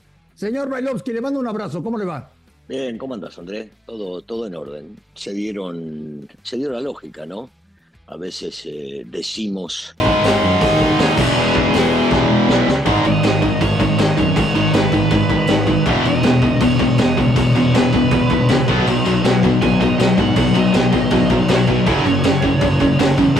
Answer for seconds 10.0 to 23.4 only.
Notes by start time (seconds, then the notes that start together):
Already playing: G#1 G#2 D#3 G#3 B3 B4
10.05 kick
10.24 G#1 C#4 C#5, snare, open hi-hat
10.43 F#2
10.61 D#2 D#4 D#5, kick, open hi-hat
10.80 kick
10.99 D#2 D#4 D#5, snare, open hi-hat
11.17 E1 E2 B2 E3 B3 B4, kick, crash
11.37 E1 G#3 G#4
11.55 E1, kick
11.73 E1, snare, open hi-hat
12.11 E1, kick, snare
12.47 B1 E2 B2 E3, snare
12.68 C#2, snare
12.86 G#1 G#2 D#3 G#3, kick, crash
13.05 G#1 G#2 D#3 D#5, crash
13.23 G#1 G#2 D#3, snare, crash
13.42 G#2 D#3, kick, crash
13.61 G#1 G#2 D#3 C#5, kick, crash
13.80 G#2 D#3 C#5, kick, crash
13.98 G#1 G#2 D#3 D#5, snare, crash
14.17 F#2 G#2 D#3 C#5, kick, crash
14.36 G#1 G#2 D#3, kick, crash
14.55 G#1 G#2 D#3, crash
14.73 G#1 G#2 D#3 B4, snare, crash
14.92 G#1 G#2 D#3, kick, crash
15.11 G#1 G#2 D#3, kick, crash
15.29 G#2 D#3, kick, crash
15.47 G#1 G#2 D#3, snare, crash
15.67 G#2 D#3, kick, crash
15.86 E1 E2 B2 E3, kick, crash
16.04 E1 E2 B2 D#5, crash
16.23 E1 E2 B2, snare, crash
16.42 E2 B2, kick, crash
16.60 E1 E2 B2 C#5, kick, crash
16.79 E2 B2 C#5, kick, crash
16.98 E1 E2 B2 D#5, snare, crash
17.17 C#2 E2 B2 C#5, kick, crash
17.36 E1 E2 B2, kick, crash
17.55 E1 E2 B2, crash
17.74 E1 E2 B2 B4, snare, crash
17.93 E1 E2 B2, kick, crash
18.11 E1 E2 B2, kick, crash
18.30 E2 B2, kick, crash
18.49 C#2 E2 B2, snare, crash
18.68 B1 B2 F#3 B3, kick, crash
18.86 B1 B2 F#3, crash
19.05 B1 B2 F#3, crash
19.24 B1 B2 F#3, snare, crash
19.43 B2 F#3, kick, crash
19.61 B1 B2 F#3 G#5, kick, crash
19.80 B2 F#3 D#5, kick, crash
19.98 B1 B2 F#3, snare, crash
20.18 G#2 B2 F#3 F#5, kick, crash
20.36 B1 B2 F#3 F#5, kick, crash
20.55 B1 B2 F#3 D#5, crash
20.74 B1 B2 F#3, snare, crash
20.92 B1 B2 F#3, kick, crash
21.11 B1 B2 F#3, kick, crash
21.30 B2 F#3, kick, crash
21.48 B1 B2 F#3 C#5 F#5, snare, crash
21.67 B2 F#3 B4 D#5, kick, crash
21.86 F#1 F#2 C#3 F#3 G#4 C#5, kick, crash
22.03 F#1 F#2 C#3, crash
22.07 C#5
22.23 F#1 F#2 C#3, snare, crash
22.42 F#2 C#3, kick, crash
22.61 F#1 F#2 C#3, kick, crash
22.80 F#2 C#3, kick, crash
22.98 F#1 F#2 C#3, snare, crash
23.17 E2 F#2 C#3, kick, crash
23.36 F#1 F#2 C#3, kick, crash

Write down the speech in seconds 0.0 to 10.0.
Señor Brailovsky, le mando un abrazo, ¿cómo le va? Bien, ¿cómo andas, Andrés? Todo, todo en orden. Se dieron, se dio la lógica, ¿no? A veces eh, decimos.